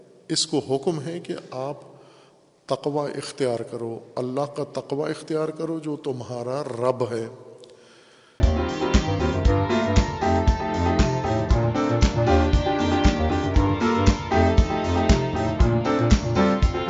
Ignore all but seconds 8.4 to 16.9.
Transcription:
8.42 bass clarinet D#2, string section D#3 C4 G4, kick, closed hi-hat, tambourine, muted conga, high conga, low conga
8.56 grand piano G3 C4 F4, muted conga
8.69 grand piano D#3, open hi-hat, tambourine
8.81 grand piano G3 C4 F4, closed hi-hat
8.94 grand piano D#3, kick, snare, clap, closed hi-hat, tambourine
9.06 bass clarinet G2, muted conga
9.19 bass clarinet D#2, grand piano G3 C4 F4, open hi-hat, tambourine, low conga
9.32 bass clarinet F#2, grand piano C4 F4, closed hi-hat, high conga
9.44 grand piano G2 D3, bass clarinet G2, string section G3 F4 A4 A#4, kick, closed hi-hat
9.57 high conga
9.69 grand piano A3 A#3 F4, open hi-hat, tambourine
9.83 bass clarinet G2, grand piano A#3 F4, closed hi-hat
9.96 kick, snare, clap, closed hi-hat, tambourine
10.08 muted conga, high conga
10.21 bass clarinet F2, string section F3 D#4, grand piano A3 D#4 G4, open hi-hat, tambourine, low conga
10.36 closed hi-hat
10.47 kick, closed hi-hat, tambourine, high conga, low conga
10.60 grand piano A3 D#4 G4
10.72 bass clarinet F2, grand piano F3, open hi-hat, tambourine
10.85 grand piano A3 D#4 G4, closed hi-hat
10.98 bass clarinet C3, grand piano F3, kick, snare, clap, closed hi-hat, tambourine, muted conga
11.23 bass clarinet A2, grand piano A3 D#4 G4, open hi-hat, tambourine, low conga
11.37 grand piano D#4 G4, closed hi-hat, high conga
11.49 grand piano A#2 F3, bass clarinet A#2, string section A3 A#3 D4, kick, closed hi-hat, tambourine
11.63 muted conga, high conga
11.74 grand piano C4 D4 A4, open hi-hat, tambourine
11.88 bass clarinet A#2, grand piano D4 A4, closed hi-hat
12.01 kick, snare, clap, closed hi-hat, tambourine
12.14 bass clarinet A#2, muted conga, high conga
12.26 bass clarinet D#2, string section D#3 G4, grand piano D4 F4 G4, open hi-hat, tambourine, low conga
12.42 closed hi-hat
12.53 kick, closed hi-hat, tambourine, muted conga, high conga, low conga
12.66 grand piano D4 F4 G4, muted conga
12.79 bass clarinet F2, grand piano D#3 A#3, open hi-hat, tambourine
12.91 grand piano D4 F4 G4, closed hi-hat
13.04 grand piano D#3 A#3, kick, snare, clap, closed hi-hat, tambourine, muted conga
13.16 bass clarinet D#2, muted conga
13.30 bass clarinet F2, grand piano D4 F4 G4, open hi-hat, low conga
13.42 bass clarinet F#2, grand piano F4 G4, closed hi-hat, high conga
13.54 grand piano G2 D3, bass clarinet G2, string section G3 F4 A4 A#4, kick, closed hi-hat, tambourine, muted conga
13.69 muted conga, high conga
13.80 grand piano A#3 F4 A4, open hi-hat, tambourine
13.93 bass clarinet G2, grand piano F4 A4, closed hi-hat
14.06 kick, snare, clap, closed hi-hat, tambourine
14.19 high conga
14.31 bass clarinet F2, string section F3 D#4, grand piano A3 D#4 G4, open hi-hat, tambourine, low conga
14.46 closed hi-hat
14.57 kick, closed hi-hat, tambourine, muted conga, high conga, low conga
14.70 grand piano A3 D#4 G4, muted conga
14.83 bass clarinet F2, grand piano F3, open hi-hat, tambourine
14.95 grand piano A3 D#4 G4, closed hi-hat
15.09 bass clarinet C3, grand piano F3, kick, snare, clap, closed hi-hat, tambourine
15.21 muted conga
15.33 bass clarinet A2, grand piano A3 D#4 G4, open hi-hat, low conga
15.47 grand piano D#4 G4, closed hi-hat, high conga
15.59 grand piano A#2 F3, bass clarinet A#2, string section A3 A#3 D4, kick, closed hi-hat, muted conga
15.72 high conga
15.85 grand piano C4 D4 A4, open hi-hat, tambourine
15.98 bass clarinet A#2, grand piano D4 A4, closed hi-hat
16.10 kick, snare, clap, closed hi-hat, tambourine, muted conga
16.23 bass clarinet A#2, muted conga, high conga
16.35 bass clarinet G3, string section G3 C4 F4, grand piano C4 F4 A4, open hi-hat, tambourine, low conga
16.51 closed hi-hat
16.62 kick, closed hi-hat, tambourine, muted conga, high conga, low conga
16.74 grand piano C4 F4 A4, muted conga

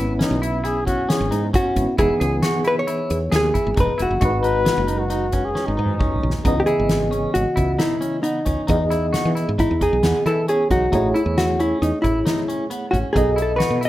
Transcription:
Already playing: fretless electric bass G#1, tine electric piano B3 C#4 E4, clean electric guitar E4, hollow-body jazz guitar B4
0.19 clean electric guitar C#4, flugelhorn D#4, snare, closed hi-hat
0.31 fretless electric bass B1
0.42 clean electric guitar E4, flugelhorn E4, closed hi-hat
0.64 clean electric guitar E4, flugelhorn G#4, snare, closed hi-hat
0.86 clean electric guitar C#4, flugelhorn F#4, kick, closed hi-hat
1.09 clean electric guitar C#4, flugelhorn G#4, snare, closed hi-hat
1.21 fretless electric bass G#1
1.31 fretless electric bass G#2, clean electric guitar D#4, snare, closed hi-hat
1.53 clean electric guitar C#4, hollow-body jazz guitar F#4, kick, closed hi-hat
1.75 fretless electric bass G#1, tine electric piano B3 C#4 E4, kick, closed hi-hat
1.97 fretless electric bass E1, tine electric piano E3 B3 D#4 G#4, clean electric guitar E4, hollow-body jazz guitar G#4, kick, closed hi-hat
2.20 fretless electric bass C#2, clean electric guitar G#4, snare, closed hi-hat
2.42 clean electric guitar F#4, snare, closed hi-hat
2.64 clean electric guitar E4, hollow-body jazz guitar B4, closed hi-hat
2.79 hollow-body jazz guitar C#5
2.87 clean electric guitar E4, closed hi-hat
3.10 fretless electric bass E2, closed hi-hat
3.32 fretless electric bass D#2, clean electric guitar G#4, snare, closed hi-hat
3.36 hollow-body jazz guitar G#4
3.54 clean electric guitar E4, kick, closed hi-hat
3.67 fretless electric bass G#1
3.76 fretless electric bass E1, clean electric guitar D#4, hollow-body jazz guitar B4, kick, closed hi-hat
3.98 fretless electric bass E1, clean electric guitar E4, closed hi-hat
4.02 hollow-body jazz guitar F#4
4.11 fretless electric bass F#1
4.21 fretless electric bass G#1, tine electric piano G#3 D#4 F#4, clean electric guitar F#4, kick, closed hi-hat
4.25 tine electric piano B4
4.43 clean electric guitar D#4, flugelhorn B4, closed hi-hat
4.65 clean electric guitar B3, snare, closed hi-hat
4.78 fretless electric bass F#1
4.87 clean electric guitar D#4, closed hi-hat
4.99 flugelhorn F#4
5.10 clean electric guitar D#4, snare, closed hi-hat
5.32 clean electric guitar C#4, kick, closed hi-hat
5.45 flugelhorn G#4
5.55 clean electric guitar C#4, snare
5.66 fretless electric bass G#1, flugelhorn D#4
5.77 fretless electric bass G#2, clean electric guitar D#4
5.86 mid tom
5.99 clean electric guitar C#4, kick, mid tom
6.16 floor tom
6.23 fretless electric bass B1
6.30 snare
6.44 fretless electric bass C#2, tine electric piano C#3 E3 B3 D#5, clean electric guitar D#4, kick, closed hi-hat
6.60 hollow-body jazz guitar G4
6.66 clean electric guitar E4, hollow-body jazz guitar G#4, closed hi-hat
6.79 fretless electric bass G#1
6.89 snare, closed hi-hat
7.11 clean electric guitar C#4, closed hi-hat
7.34 fretless electric bass G#1, hollow-body jazz guitar F#4, closed hi-hat
7.56 fretless electric bass C#2, clean electric guitar E4, kick, closed hi-hat
7.78 clean electric guitar D#4, hollow-body jazz guitar E4, snare, closed hi-hat
8.01 clean electric guitar C#4, closed hi-hat
8.23 clean electric guitar B3, hollow-body jazz guitar D#4, closed hi-hat
8.45 fretless electric bass C#2, clean electric guitar C#4, kick, snare, closed hi-hat
8.67 fretless electric bass E2, tine electric piano E3 B3 G#4 D#5, clean electric guitar D#4, kick, closed hi-hat
8.90 clean electric guitar E4, snare, closed hi-hat
9.13 clean electric guitar F#4, snare, closed hi-hat
9.25 fretless electric bass E3
9.35 clean electric guitar E4, snare, closed hi-hat
9.49 fretless electric bass G#2
9.58 clean electric guitar D#4, hollow-body jazz guitar E4, kick, snare, closed hi-hat
9.71 fretless electric bass E2
9.81 clean electric guitar D#4, hollow-body jazz guitar G#4, kick, closed hi-hat
9.93 fretless electric bass B1
10.03 fretless electric bass E2, clean electric guitar B3, snare, closed hi-hat
10.26 fretless electric bass E3, clean electric guitar E4, hollow-body jazz guitar A4, snare, closed hi-hat
10.48 tine electric piano E3 B3 G#4 C#5, clean electric guitar C#4, hollow-body jazz guitar G#4, closed hi-hat
10.71 fretless electric bass B1, clean electric guitar D#4, hollow-body jazz guitar F#4, kick, closed hi-hat
10.91 fretless electric bass A1, tine electric piano A3 E4 G#4 C#5, clean electric guitar D#4, kick, closed hi-hat
11.14 clean electric guitar E4, hollow-body jazz guitar E4, closed hi-hat
11.26 fretless electric bass E2
11.38 hollow-body jazz guitar F#4, snare, closed hi-hat
11.60 clean electric guitar C#4, hollow-body jazz guitar E4, closed hi-hat
11.82 fretless electric bass E2, hollow-body jazz guitar D#4, snare, closed hi-hat
12.02 fretless electric bass A1, hollow-body jazz guitar E4, clean electric guitar E4, kick, closed hi-hat
12.26 clean electric guitar D#4, snare, closed hi-hat
12.48 clean electric guitar C#4, closed hi-hat
12.70 clean electric guitar B3, closed hi-hat
12.91 fretless electric bass A1, clean electric guitar C#4, hollow-body jazz guitar F#4, kick, closed hi-hat
13.13 fretless electric bass B1, tine electric piano B2 B3 A4, clean electric guitar D#4, hollow-body jazz guitar G#4, kick, closed hi-hat
13.18 tine electric piano D#5
13.36 clean electric guitar E4, closed hi-hat
13.42 hollow-body jazz guitar A4
13.56 clean electric guitar F#4, hollow-body jazz guitar B4, snare, closed hi-hat
13.70 fretless electric bass B2
13.81 clean electric guitar E4, closed hi-hat
13.85 hollow-body jazz guitar D#5

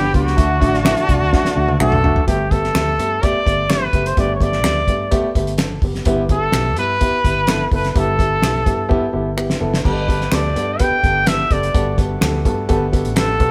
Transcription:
Already playing: fingered electric bass G1, tonewheel organ D3 G3 B3 G4, trumpet G4, string section G4 D5 B5
0.13 fingered electric bass C#2, grand piano B3 D4 G4, trumpet F#4, kick, closed hi-hat
0.27 snare
0.37 fingered electric bass D2, grand piano D3 A3 D4 F#4, tonewheel organ F#3 A3 F#4, string section F#4 D5 A5, kick, closed hi-hat
0.60 fingered electric bass A1, grand piano A3 D4 F#4, kick, closed hi-hat
0.74 snare
0.85 grand piano A3 D4 E4, finger snap, snare, closed hi-hat
0.97 closed hi-hat
1.08 fingered electric bass C2, grand piano A3 D4 F#4, kick, closed hi-hat
1.21 fingered electric bass D2
1.32 grand piano A3 D4 F#4, kick, snare
1.44 muted fingered electric bass stroke, snare
1.55 fingered electric bass D2, grand piano A3 D4 F#4
1.68 high tom
1.80 fingered electric bass B1, grand piano A3 D4 F#4, trumpet A4, finger snap, mid tom
1.92 mid tom
2.03 fingered electric bass F#1, grand piano A3 D4 F#4, floor tom
2.16 floor tom
2.27 fingered electric bass G1, grand piano G2 A3 B3 G4, trumpet G4, kick, closed hi-hat
2.51 grand piano A3 B3 G4, trumpet A4, kick, closed hi-hat
2.64 snare
2.75 fingered electric bass D2, grand piano A3 B3 G4, finger snap, snare, closed hi-hat
2.98 fingered electric bass G2, grand piano A3 B3 G4, closed hi-hat
3.22 grand piano A3 B3 G4, trumpet D5, kick, closed hi-hat
3.34 muted fingered electric bass stroke
3.46 fingered electric bass G1, grand piano A3 B3 G4, kick, closed hi-hat
3.69 grand piano A3 B3 G4, trumpet B4, finger snap, snare, closed hi-hat
3.93 fingered electric bass F#1, grand piano A3 B3 G4, kick, closed hi-hat
4.06 trumpet C5, closed hi-hat
4.17 fingered electric bass G1, grand piano G2 A3 B3 G4, trumpet D5, kick, closed hi-hat
4.35 trumpet C#5
4.41 grand piano A3 B3 G4, trumpet D5, kick, closed hi-hat
4.53 snare
4.64 fingered electric bass D2, grand piano A3 B3 G4, finger snap, snare, closed hi-hat
4.87 fingered electric bass G2, grand piano A3 B3 G4, kick, closed hi-hat
5.11 grand piano A3 B3 G4, kick, closed hi-hat
5.24 muted fingered electric bass stroke
5.35 fingered electric bass G1, grand piano A3 B3 G4, kick, closed hi-hat
5.47 closed hi-hat
5.58 grand piano A4, finger snap, snare, closed hi-hat
5.82 fingered electric bass F#1, grand piano B3 G4, kick, open hi-hat
5.95 snare
6.05 fingered electric bass G1, grand piano G2 B3 E4 G4, kick, closed hi-hat
6.29 grand piano B3 E4 G4, trumpet A4, kick, closed hi-hat
6.52 fingered electric bass B1, grand piano B3 E4 G4, finger snap, snare, closed hi-hat
6.76 fingered electric bass G2, grand piano B3 E4 G4, trumpet B4, closed hi-hat
7.00 grand piano B3 E4 G4, kick, closed hi-hat
7.12 muted fingered electric bass stroke
7.24 fingered electric bass G1, grand piano B3 E4 G4, kick, closed hi-hat
7.47 grand piano B3 E4 A4, finger snap, snare, closed hi-hat
7.71 fingered electric bass F#1, grand piano B3 E4 A4, trumpet B4, kick, open hi-hat
7.85 snare, closed hi-hat
7.90 trumpet B4
7.95 fingered electric bass G1, grand piano G2 B3 E4 G4, trumpet A4, kick, closed hi-hat
8.18 grand piano B3 E4 G4, kick, closed hi-hat
8.42 fingered electric bass B1, grand piano B3 E4 G4, finger snap, snare, closed hi-hat
8.66 fingered electric bass G2, grand piano B3 E4 G4, kick, closed hi-hat
8.89 grand piano B3 E4 G4, kick
9.13 fingered electric bass G1, grand piano B3 E4 G4
9.37 grand piano B3 E4 G4, finger snap
9.50 snare
9.60 fingered electric bass F#1, grand piano B3 E4 A4
9.74 snare
9.84 fingered electric bass G1, grand piano G2 B3 G4 A4, tonewheel organ D3 A3 B3 G4, trumpet B4, kick, crash
10.08 grand piano B3 G4 A4, kick, closed hi-hat
10.21 snare
10.32 fingered electric bass D2, grand piano B3 G4 A4, trumpet D5, finger snap, snare, closed hi-hat
10.55 fingered electric bass G2, grand piano B3 G4 A4, closed hi-hat
10.79 grand piano B3 G4 B4, trumpet G5, kick, closed hi-hat
10.91 muted fingered electric bass stroke
11.03 fingered electric bass G1, grand piano B3 G4 A4, kick, closed hi-hat
11.26 grand piano B3 G4 A4, trumpet E5, finger snap, snare, closed hi-hat
11.50 fingered electric bass F#1, grand piano B3 G4 A4, trumpet D5, kick, closed hi-hat
11.63 closed hi-hat
11.74 fingered electric bass G1, grand piano G2 B3 G4 A4, tonewheel organ F#4, kick, closed hi-hat
11.98 grand piano B3 G4 A4, kick, closed hi-hat
12.21 fingered electric bass D2, grand piano B3 G4 A4, finger snap, snare, closed hi-hat
12.45 fingered electric bass G2, grand piano B3 G4 A4, kick, closed hi-hat
12.69 fingered electric bass G1, grand piano B3 G4 A4, kick, closed hi-hat
12.92 grand piano B3 G4 A4, kick, closed hi-hat
13.05 fingered electric bass A1, closed hi-hat
13.16 grand piano B3 G4 B4, trumpet A4, finger snap, snare, closed hi-hat
13.40 fingered electric bass B1, grand piano B3 G4 A4, kick, closed hi-hat

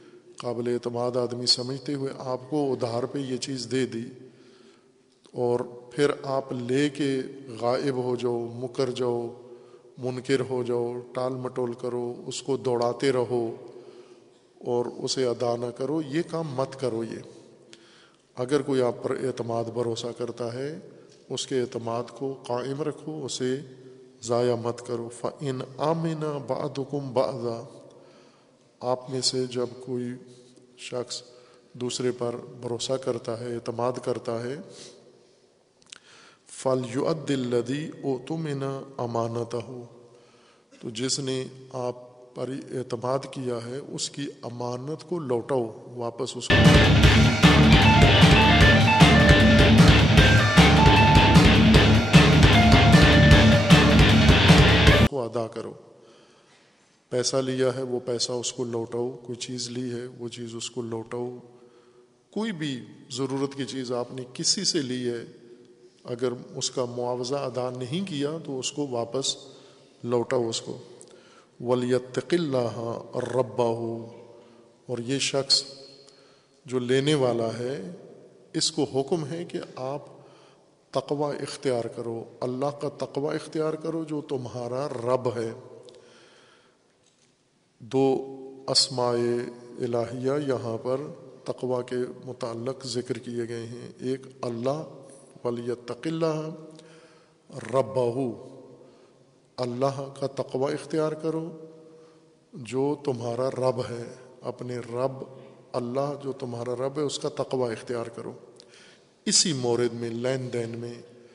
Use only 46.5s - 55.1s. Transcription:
Already playing: lead electric guitar D5
46.56 picked electric bass D1, distorted electric guitar D2 A2
46.64 muted distorted electric guitar stroke, muted picked electric bass stroke, snare, crash
46.74 picked electric bass D1, distorted electric guitar D2 A2, kick
46.84 picked electric bass D1, distorted electric guitar D2 A2, crash
46.95 picked electric bass D1, distorted electric guitar D2 A2
47.03 picked electric bass D1, distorted electric guitar D2 A2, kick, crash
47.14 picked electric bass D1, distorted electric guitar D2 A2
47.23 muted picked electric bass stroke, muted distorted electric guitar stroke, crash
47.42 picked electric bass D2, distorted electric guitar D3 A3, snare, crash
47.53 picked electric bass D1, distorted electric guitar D2 A2
47.63 picked electric bass D1, distorted electric guitar D2 A2, crash
47.71 distorted electric guitar G2 D3, lead electric guitar G5, kick
47.82 picked electric bass D1, distorted electric guitar D2 A2, lead electric guitar A5, crash
47.92 picked electric bass D1, distorted electric guitar D2 A2
47.97 lead electric guitar F5
48.01 picked electric bass F1, distorted electric guitar F2 C3, kick, crash
48.09 picked electric bass F1, lead electric guitar D5
48.14 distorted electric guitar F2 C3 F3
48.21 lead electric guitar G5, snare, crash
48.31 picked electric bass D1, distorted electric guitar D2 A2 D3, kick
48.36 lead electric guitar A5
48.41 crash
48.50 lead electric guitar F5
48.61 picked electric bass D1, distorted electric guitar D2 A2, lead electric guitar D5, kick, crash
48.71 picked electric bass D1, distorted electric guitar D2 A2
48.76 lead electric guitar G5
48.80 muted distorted electric guitar stroke, muted picked electric bass stroke, snare, crash
48.87 lead electric guitar A5
49.00 picked electric bass D2, distorted electric guitar D3 A3, lead electric guitar F5, snare, crash
49.10 picked electric bass D1, distorted electric guitar D2 A2
49.15 lead electric guitar D5
49.19 picked electric bass D1, distorted electric guitar D2 A2, crash
49.28 picked electric bass G1, distorted electric guitar G2 D3, lead electric guitar D5, kick
49.39 picked electric bass D1, distorted electric guitar D2 A2, crash
49.50 picked electric bass D1, distorted electric guitar D2 A2
49.59 picked electric bass F1, distorted electric guitar F2 C3, kick, crash
49.68 picked electric bass D1, distorted electric guitar D2 A2
49.78 muted distorted electric guitar stroke, muted picked electric bass stroke, snare, crash
49.88 picked electric bass D1, distorted electric guitar D2 A2, kick
49.98 picked electric bass D1, distorted electric guitar D2 A2, crash
50.08 picked electric bass D1, distorted electric guitar D2 A2
50.17 picked electric bass D1, distorted electric guitar D2 A2, lead electric guitar C5, kick, crash
50.27 picked electric bass D1, distorted electric guitar D2 A2
50.37 lead electric guitar D5, muted distorted electric guitar stroke, crash
50.56 picked electric bass D2, distorted electric guitar D3 A3, lead electric guitar G5, snare, crash
50.65 picked electric bass D1, distorted electric guitar D2 A2
50.76 picked electric bass D1, distorted electric guitar D2 A2, lead electric guitar A5, crash
50.86 picked electric bass G1, distorted electric guitar G2 D3, kick
50.95 picked electric bass D1, distorted electric guitar D2 A2, lead electric guitar A5, crash
51.05 picked electric bass D1, distorted electric guitar D2 A2
51.15 picked electric bass F1, distorted electric guitar F2 C3, kick, crash
51.26 picked electric bass D1, distorted electric guitar D2 A2
51.34 muted distorted electric guitar stroke, snare, crash
51.45 picked electric bass D1, distorted electric guitar D2 A2, kick
51.55 picked electric bass D1, distorted electric guitar D2 A2, crash
51.65 picked electric bass D1, distorted electric guitar D2 A2
51.73 picked electric bass D1, distorted electric guitar D2 A2, kick, crash
51.84 picked electric bass D1, distorted electric guitar D2 A2
51.94 muted distorted electric guitar stroke, muted picked electric bass stroke, crash
52.13 picked electric bass D2, distorted electric guitar D3 A3, snare, crash
52.23 picked electric bass D1, distorted electric guitar D2 A2
52.32 picked electric bass D1, distorted electric guitar D2 A2, crash
52.43 picked electric bass G1, distorted electric guitar G2 D3, kick
52.53 picked electric bass D1, distorted electric guitar D2 A2, lead electric guitar F5, crash
52.62 picked electric bass D1, distorted electric guitar D2 A2
52.72 picked electric bass F1, distorted electric guitar F2 C3, lead electric guitar F5, kick, crash
52.82 picked electric bass D1, distorted electric guitar D2 A2
52.92 lead electric guitar D5, muted distorted electric guitar stroke, muted picked electric bass stroke, snare, crash
53.02 picked electric bass D1, distorted electric guitar D2 A2, kick
53.12 picked electric bass D1, distorted electric guitar D2 A2, lead electric guitar D5, crash
53.23 picked electric bass D1, distorted electric guitar D2 A2
53.31 picked electric bass D1, distorted electric guitar D2 A2, kick, crash
53.42 picked electric bass D1, distorted electric guitar D2 A2
53.52 muted distorted electric guitar stroke, snare, crash
53.70 picked electric bass D2, distorted electric guitar D3 A3, snare, crash
53.80 picked electric bass D1, distorted electric guitar D2 A2
53.90 picked electric bass D1, distorted electric guitar D2 A2, crash
53.99 picked electric bass G1, distorted electric guitar G2 D3, kick
54.09 picked electric bass D1, distorted electric guitar D2 A2, crash
54.20 picked electric bass D1, distorted electric guitar D2 A2
54.28 picked electric bass F1, distorted electric guitar F2 C3, kick, crash
54.39 picked electric bass F1, distorted electric guitar F2 C3 F3
54.48 snare, crash
54.58 picked electric bass D1, distorted electric guitar D2 A2 D3, kick
54.68 crash
54.87 picked electric bass D1, distorted electric guitar D2 A2, lead electric guitar D5, kick, open hi-hat
54.97 picked electric bass D1, distorted electric guitar D2 A2

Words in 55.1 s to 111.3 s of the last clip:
کو ادا کرو۔ پیسہ لیا ہے، وہ پیسہ اس کو لوٹاؤ، کوئی چیز لی ہے، وہ چیز اس کو لوٹاؤ۔ کوئی بھی ضرورت کی چیز آپ نے کسی سے لی ہے، اگر اس کا معاوضہ ادا نہیں کیا تو اس کو واپس لوٹاؤ اس کو۔ ولیتق اللہ اور ربا ہو اور یہ شخص جو لینے والا ہے، اس کو حکم ہے کہ آپ تقوا اختیار کرو۔ اللہ کا تقوا اختیار کرو جو تمہارا رب ہے۔ دو اسمائے الہیہ یہاں پر تقوا کے متعلق ذکر کیے گئے ہیں۔ ایک اللہ ولی اللہ رب اللہ کا تقوا اختیار کرو، جو تمہارا رب ہے۔ اپنے رب، اللہ جو تمہارا رب ہے، اس کا تقوی اختیار کرو۔ اسی مورد میں، لین دین میں،